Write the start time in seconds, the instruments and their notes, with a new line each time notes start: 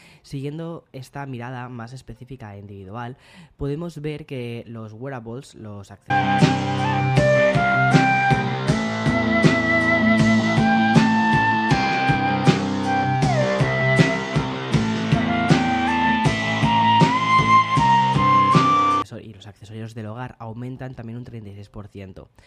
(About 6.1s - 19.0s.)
Already playing: fingered electric bass G2, distorted electric guitar C3 G3 C4, flute G5
6.22 distorted electric guitar G3 C4
6.39 fingered electric bass G2, distorted electric guitar C3 G3, snare, open hi-hat, maracas
6.43 distorted electric guitar C4
6.78 flute G5, maracas
6.85 flute A5
6.93 flute G5
6.98 muted distorted electric guitar stroke
7.16 fingered electric bass C2, flute D5, kick, open hi-hat, maracas
7.36 distorted electric guitar G3 C4
7.53 distorted electric guitar C3 G3 C4, flute F5, kick, maracas
7.73 muted distorted electric guitar stroke
7.91 distorted electric guitar C3 G3 C4, flute G5, snare, open hi-hat, maracas
8.29 fingered electric bass A#1, distorted electric guitar C3 G3 C4, kick, maracas
8.49 distorted electric guitar G3 C4
8.66 fingered electric bass A1, distorted electric guitar A2 E3 A3, flute E5, kick, open hi-hat, maracas
9.06 fingered electric bass E2, kick, maracas
9.23 distorted electric guitar E3 A3
9.43 fingered electric bass E2, distorted electric guitar A2 E3 A3, snare, open hi-hat, maracas
9.80 maracas
10.01 muted distorted electric guitar stroke
10.18 fingered electric bass A1, kick, open hi-hat, maracas
10.39 distorted electric guitar E3 A3
10.56 distorted electric guitar A2 E3 A3, flute G5, kick, maracas
10.77 muted distorted electric guitar stroke
10.94 distorted electric guitar A2 E3 A3, flute A5, snare, open hi-hat, maracas
11.32 fingered electric bass A1, distorted electric guitar A2 E3 A3, kick, maracas
11.51 distorted electric guitar E3 A3
11.69 fingered electric bass C2, distorted electric guitar C3 G3 C4, flute G5, kick, crash, maracas
11.91 snare
12.07 fingered electric bass G2, kick, maracas
12.27 distorted electric guitar G3 C4
12.45 fingered electric bass G2, distorted electric guitar C3 G3 C4, snare, open hi-hat, maracas
12.83 flute G5, maracas
13.03 muted distorted electric guitar stroke
13.22 fingered electric bass C2, flute D5, kick, open hi-hat, maracas
13.40 distorted electric guitar G3 C4
13.59 distorted electric guitar C3 G3 C4, flute E5, kick, maracas
13.80 muted distorted electric guitar stroke
13.96 distorted electric guitar C3 G3 C4, snare, open hi-hat, maracas
14.34 fingered electric bass C2, distorted electric guitar C3 G3 C4, kick, maracas
14.53 distorted electric guitar G3 C4
14.71 fingered electric bass A1, distorted electric guitar A2 E3 A3, kick, open hi-hat, maracas
14.94 snare
15.11 fingered electric bass E2, flute F5, kick, maracas
15.19 flute E5
15.27 distorted electric guitar E3 A3, flute F5
15.47 fingered electric bass E2, distorted electric guitar A2 E3 A3, flute G5, snare, open hi-hat, maracas
15.87 flute A5, maracas
16.05 muted distorted electric guitar stroke
16.24 fingered electric bass A1, flute E5, kick, open hi-hat, maracas
16.42 distorted electric guitar E3 A3
16.61 distorted electric guitar A2 E3 A3, flute A#5, kick, maracas
16.81 muted distorted electric guitar stroke
16.99 distorted electric guitar A2 E3 A3, flute C6, snare, open hi-hat, maracas
17.38 fingered electric bass A1, distorted electric guitar A2 E3 A3, kick, maracas
17.57 distorted electric guitar E3 A3
17.75 fingered electric bass C2, distorted electric guitar C3 G3 C4, flute A#5, kick, open hi-hat, maracas
18.13 fingered electric bass G2, flute C6, kick, maracas
18.33 distorted electric guitar G3 C4
18.51 fingered electric bass G2, distorted electric guitar C3 G3 C4, flute D6, snare, open hi-hat, maracas
18.90 maracas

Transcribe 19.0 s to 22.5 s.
y los accesorios del hogar aumentan también un 36%.